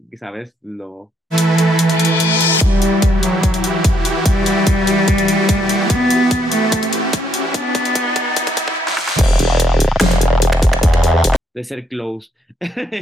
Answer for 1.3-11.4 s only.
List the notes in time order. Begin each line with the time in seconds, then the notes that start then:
Already playing: E3 A3 E4 A4 B4
1.38 closed hi-hat
1.58 closed hi-hat
1.79 closed hi-hat, reverse cymbal
1.89 closed hi-hat
2.00 closed hi-hat
2.05 closed hi-hat
2.20 closed hi-hat
2.41 closed hi-hat
2.61 E3 G3 E4 F#4 G4, kick, closed hi-hat, riser
2.82 closed hi-hat
3.02 kick, closed hi-hat
3.23 F#3, closed hi-hat
3.43 kick, closed hi-hat
3.54 closed hi-hat
3.64 closed hi-hat
3.84 kick, closed hi-hat
4.05 closed hi-hat
4.26 G3, kick, closed hi-hat
4.46 closed hi-hat
4.67 kick, closed hi-hat
4.87 closed hi-hat
5.08 kick, closed hi-hat
5.18 closed hi-hat
5.28 closed hi-hat
5.49 kick, closed hi-hat
5.69 closed hi-hat
5.90 B3, kick, closed hi-hat
6.10 closed hi-hat
6.31 kick, closed hi-hat
6.52 A3, closed hi-hat
6.72 kick, closed hi-hat
6.83 closed hi-hat
6.93 closed hi-hat
7.13 kick, closed hi-hat
7.34 closed hi-hat
7.54 B3, kick, closed hi-hat
7.75 kick, closed hi-hat
7.85 closed hi-hat
7.95 kick, closed hi-hat
8.16 kick, closed hi-hat
8.36 kick, closed hi-hat
8.47 kick, closed hi-hat
8.57 kick, closed hi-hat
8.68 kick
8.88 snare
8.98 snare
9.09 snare
9.19 E1, kick, closed hi-hat, crash
9.39 E1, closed hi-hat
9.60 closed hi-hat
9.80 closed hi-hat
10.01 E1, snare, closed hi-hat
10.11 closed hi-hat
10.21 closed hi-hat
10.42 closed hi-hat
10.53 finger snap
10.62 kick, closed hi-hat
10.73 finger snap
10.83 E2, kick, closed hi-hat
10.94 finger snap
11.04 closed hi-hat
11.24 E1, closed hi-hat